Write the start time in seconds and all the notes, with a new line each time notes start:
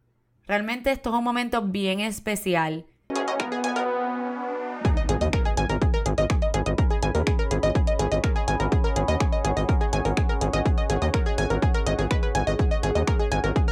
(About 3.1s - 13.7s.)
Already playing: C#4 F#4 B4 E5 G#5, riser
3.15 G#1 G#4, closed hi-hat
3.28 D#2 D#5, closed hi-hat
3.40 B3 A#4, finger snap, kick, closed hi-hat
3.52 G#4, closed hi-hat
3.64 G#1 G#5, closed hi-hat
3.76 G#1 A#4, closed hi-hat
4.85 G#4, kick, closed hi-hat, impact
4.97 D#5, closed hi-hat
5.04 C#5
5.09 G#1 G#4, closed hi-hat
5.21 D#2 D#5 F#5, closed hi-hat
5.31 A#4 B5, finger snap, kick, closed hi-hat
5.45 G#4, closed hi-hat
5.57 G#1 G#5, closed hi-hat
5.69 G#1 A#4, closed hi-hat
5.82 G#4, kick, closed hi-hat
5.94 A#4, closed hi-hat
6.06 G#1 G#4, closed hi-hat
6.18 G#1 D#5, closed hi-hat
6.30 G#4, finger snap, kick, closed hi-hat
6.42 D#5, closed hi-hat
6.54 G#1 G#4, closed hi-hat
6.66 G#1 D#5, closed hi-hat
6.78 A#4, kick, closed hi-hat
6.90 G#4, closed hi-hat
7.03 G#1 G#5, closed hi-hat
7.15 D#2 A#4, closed hi-hat
7.27 G#4, finger snap, kick, closed hi-hat
7.39 A#4, closed hi-hat
7.51 G#1 G#4, closed hi-hat
7.63 G#1 D#5, closed hi-hat
7.75 G#4, kick, closed hi-hat
7.87 D#5, closed hi-hat
7.99 G#1 G#4, closed hi-hat
8.11 G#1 D#5, closed hi-hat
8.24 A#4, finger snap, kick, closed hi-hat
8.36 G#4, closed hi-hat
8.48 G#1 G#5, closed hi-hat
8.60 G#1 A#4, closed hi-hat
8.72 G#4, kick, closed hi-hat
8.84 A#4, closed hi-hat
8.96 G#1 G#4, closed hi-hat
9.08 D#2 D#5, closed hi-hat
9.20 G#4, finger snap, kick, closed hi-hat
9.32 D#5, closed hi-hat
9.45 G#1 G#4, closed hi-hat
9.57 G#1 D#5, closed hi-hat
9.69 A#4, kick, closed hi-hat
9.81 G#4, closed hi-hat
9.93 G#1 G#5, closed hi-hat
10.05 G#1 A#4, closed hi-hat
10.17 G#4, finger snap, kick, closed hi-hat
10.29 A#4, closed hi-hat
10.41 G#1 G#4, closed hi-hat
10.53 G#1 D#5, closed hi-hat
10.66 G#4, kick, closed hi-hat
10.78 D#5, closed hi-hat
10.90 G#1 G#4, closed hi-hat
11.02 D#2 D#5, closed hi-hat
11.14 A#4, finger snap, kick, closed hi-hat
11.26 G#4, closed hi-hat
11.38 G#1 G#5, closed hi-hat
11.50 G#1 A#4, closed hi-hat
11.62 G#4, kick, closed hi-hat
11.74 A#4, closed hi-hat
11.86 G#1 D#5, closed hi-hat
11.99 G#1 G#4, closed hi-hat
12.11 B4, finger snap, kick, closed hi-hat
12.23 B4, closed hi-hat
12.35 G#1 G#5, closed hi-hat
12.47 G#1 D#5, closed hi-hat
12.59 G#4, kick, closed hi-hat
12.71 D#5, closed hi-hat
12.83 G#1 G#4, closed hi-hat
12.95 D#2 D#5, closed hi-hat
13.07 A#4, finger snap, kick, closed hi-hat
13.20 G#4, closed hi-hat
13.32 G#1 G#5, closed hi-hat
13.44 G#1 A#4, closed hi-hat
13.56 G#4, kick, closed hi-hat
13.68 A#4, closed hi-hat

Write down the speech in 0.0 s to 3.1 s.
realmente esto es un momento bien especial.